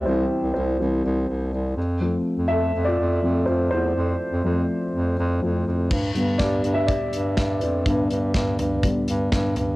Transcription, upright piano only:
X:1
M:4/4
L:1/16
Q:1/4=123
K:Gmix
V:1 name="Upright piano"
[Ec]4 [Ec]8 z4 | z4 [Ae]3 [Fd]4- [Fd] [Fc]2 [Ec]2- | [Ec]8- [Ec]2 z6 | z4 [Gd]3 [Ge] [Gd]6 [DB]2- |
[DB]2 z12 z2 |]
V:2 name="Upright piano" clef=bass
[E,G,C]6 [E,G,C]2 z8 | [F,A,C]6 z4 [F,A,C]2 z4 | z4 [F,A,C]6 z2 [F,A,C]2 z2 | z2 [D,G,B,]2 z12 |
[D,G,B,]6 z2 [D,G,B,]2 z6 |]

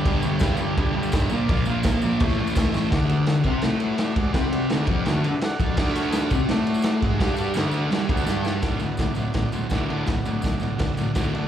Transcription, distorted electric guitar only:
X:1
M:4/4
L:1/8
Q:1/4=168
K:D
V:1 name="Distorted electric guitar" clef=bass
[G,,D,G,] [G,,D,G,] [G,,D,G,] [G,,D,G,] [G,,D,G,] [G,,D,G,] [G,,D,G,] [_B,,=F,_B,] | [_B,,=F,_B,] [B,,F,B,] [B,,F,B,] [B,,F,B,] [A,,E,A,] [A,,E,A,] [A,,E,A,] [A,,E,A,] | [D,,D,]3 [=C,=C] [A,,A,]3 [^G,,^G,] | [=C,=C]2 [D,,D,] [=F,,=F,] [D,,D,] z2 [F,,F,] |
[D,,D,]3 [=C,=C] [A,,A,]3 [^G,,^G,] | [G,,G,]2 [D,,D,]2 [G,,G,] [D,,D,] [G,,G,]2 | [D,,A,,D,] [D,,A,,] [D,,A,,] [D,,A,,] [D,,A,,] [D,,A,,] [D,,A,,D,] [D,,A,,D,] | [D,,A,,] [D,,A,,] [D,,A,,] [D,,A,,] [D,,A,,] [D,,A,,] [D,,A,,D,] [D,,A,,D,] |]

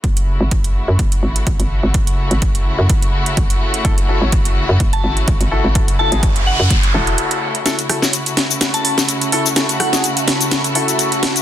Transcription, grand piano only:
X:1
M:4/4
L:1/16
Q:"Swing 16ths" 1/4=126
K:F#m
V:1 name="Grand piano"
z16 | z16 | [EFA] z [EFA] [EFc] z8 z2 [EFA] z | [EFA] z [EFA] [EFG] z6 [EFA]6 |
[EFA] z [EFA] [EFc] z8 z2 [EFA] z | [EFA] z [EFA] [EFG] z6 [EFA]6 |]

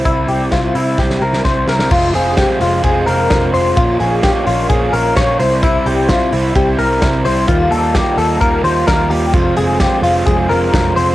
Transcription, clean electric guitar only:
X:1
M:4/4
L:1/8
Q:1/4=129
K:Fm
V:1 name="Clean electric guitar"
=E G F E G B c B | F A G F A B2 c | F A G F A B d c | =E G F E G B2 c |
F =A G A B c B G | F A G F A B2 c |]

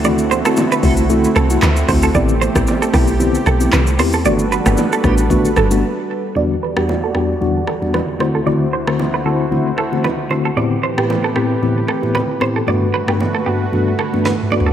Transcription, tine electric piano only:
X:1
M:4/4
L:1/16
Q:"Swing 16ths" 1/4=114
K:Dmix
V:1 name="Tine electric piano"
[A,CEF] z2 [A,CEF] z2 [A,CEF] z [A,CEF] z2 [A,CEF] z2 [A,CEF] z | [B,CEG] z2 [B,CEG] z2 [B,CEG] z [B,CEG] z2 [B,CEG] z2 [B,CEG] z | [A,B,DF] z2 [A,B,DF] z2 [A,B,DF] z [A,B,DF] z2 [A,B,DF] z4 | [E,,G,B,DF] z2 [E,,G,B,DF] z2 [E,,G,B,DF] z [E,,G,B,DF] z2 [E,,G,B,DF] z2 [D,A,CEF] z |
[D,A,CEF] z2 [D,A,CEF] z2 [D,A,CEF] z [D,A,CEF] z2 [D,A,CEF] z2 [D,A,CEF] z | [A,,B,CEG] z2 [A,,B,CEG] z2 [A,,B,CEG] z [A,,B,CEG] z2 [A,,B,CEG] z2 [A,,B,CEG] z | [G,,A,B,DF] z2 [G,,A,B,DF] z2 [G,,A,B,DF] z [G,,A,B,DF] z2 [G,,A,B,DF] z2 [G,,A,B,DF] z |]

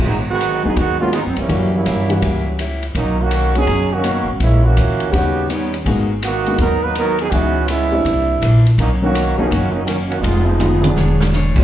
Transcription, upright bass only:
X:1
M:4/4
L:1/8
Q:"Swing" 1/4=165
K:Abdor
V:1 name="Upright bass" clef=bass
A,,,3 E,, E,,2- (3E,, G,, F,, | G,,2 =G,,2 D,,4 | =B,,,4 ^F,,,3 A,,, | B,,,2 =D,,2 E,,4 |
A,,,4 E,,4 | D,,4 =C,,2 B,,,2 | =B,,,3 =C,, ^F,,,4 | F,,,4 =E,,,4 |]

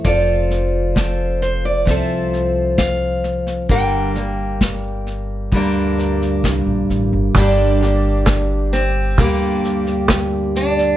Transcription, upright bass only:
X:1
M:4/4
L:1/16
Q:1/4=66
K:Gm
V:1 name="Upright bass" clef=bass
F,,,8 C,,8 | G,,,8 D,,4 C,, B,,, A,,, G,,, | G,,,8 D,,8 |]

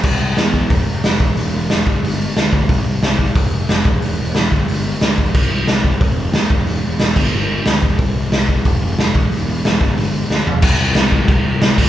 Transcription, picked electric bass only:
X:1
M:4/4
L:1/8
Q:1/4=181
K:Clyd
V:1 name="Picked electric bass" clef=bass
C,, C,, E,,2 =F,,, F,,, F,,, E,,, | E,,, E,,, E,,, G,,, G,,,2 D,, D,, | C,, C,, C,,2 =F,,, F,,, F,,, E,,, | E,,, E,,, E,,, G,,, G,,,2 D,, E,,, |
C,, C,, C,,2 =F,,, F,,, _E,, =E,,, | E,,, E,,, E,,, G,,, G,,,2 D,, E,,, | C,, C,, C,,2 =F,,, F,,, F,,, E,,, | E,,, E,,, E,,, G,,, G,,,2 D,, E,,, |
C,, C,, C,, C,, C,, C,, C,, G,,, |]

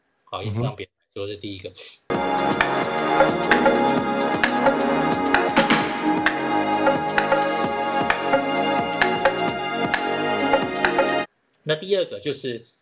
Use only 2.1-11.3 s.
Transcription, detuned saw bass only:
X:1
M:4/4
L:1/8
Q:"Swing 16ths" 1/4=131
K:Gb
V:1 name="Detuned saw bass" clef=bass
D,,3 E,,4 D,, | D,,3 E,,2 G,,2 D,, | G,,,3 A,,,4 G,,, | G,,,3 A,,,2 B,,,3 |
G,,,3 A,,,4 G,,, |]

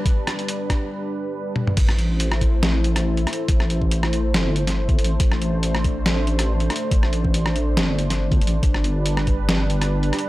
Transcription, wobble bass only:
X:1
M:4/4
L:1/8
Q:"Swing 16ths" 1/4=140
K:Am
V:1 name="Wobble bass" clef=bass
z8 | A,,,6- A,,, z | A,,,4 G,,,3 A,,, | A,,,6- A,,, z |
A,,,4 G,,,3 A,,, | G,,,6- G,,, z |]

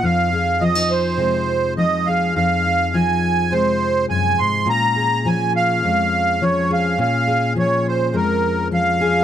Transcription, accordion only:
X:1
M:4/4
L:1/8
Q:1/4=104
K:Bbm
V:1 name="Accordion"
f2 e c3 e f | f2 a2 c2 a c' | b2 a f3 d f | f2 d c B2 f2 |]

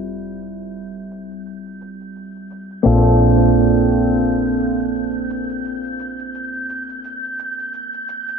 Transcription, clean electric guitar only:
X:1
M:4/4
L:1/8
Q:"Swing 16ths" 1/4=86
K:Bblyd
V:1 name="Clean electric guitar"
[G,CEFA]8 | [B,CDFA]8- | [B,CDFA]8 |]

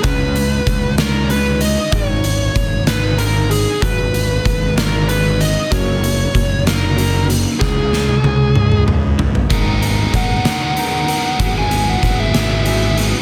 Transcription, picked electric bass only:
X:1
M:6/8
L:1/8
Q:3/8=63
K:G#m
V:1 name="Picked electric bass" clef=bass
C,,2 C,,4 | G,,,2 G,,,4 | G,,,2 G,,,4 | F,,,2 F,,,4 |
C,,2 C,,4 | G,,,2 G,,, z3 | G,,,2 G,,,4 |]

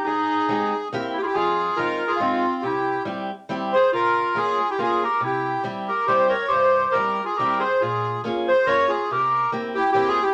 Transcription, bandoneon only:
X:1
M:3/4
L:1/16
Q:"Swing" 1/4=139
K:Ab
V:1 name="Bandoneon"
A8 z2 G/2 A/2 G | [K:Cphr] A4 B3 A F4 | G4 z6 c2 | B4 A3 G A2 B2 |
G4 z2 B2 c2 d2 | c4 B3 A B2 c2 | A4 z2 c2 d2 A2 | B4 z2 G2 (3G2 A2 G2 |]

